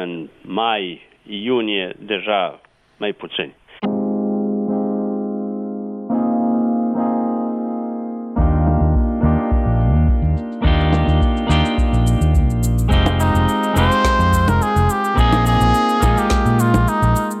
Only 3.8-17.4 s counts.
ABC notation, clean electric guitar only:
X:1
M:4/4
L:1/8
Q:1/4=106
K:Fdor
V:1 name="Clean electric guitar"
[A,CEF]3 [A,CEFG]4- [A,CEFG] | [B,CEFA]3 [B,CEFA]4- [B,CEFA] | [B,DEFG]3 [B,DEFG]4- [B,DEFG] | [B,DEFG]3 [B,DEFG]4- [B,DEFG] |
[A,CEFG]3 [A,CEFG]4- [A,CEFG] | [B,CEFA]3 [A,B,CEF]4- [A,B,CEF] |]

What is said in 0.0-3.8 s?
în mai, iunie, deja mai puțin.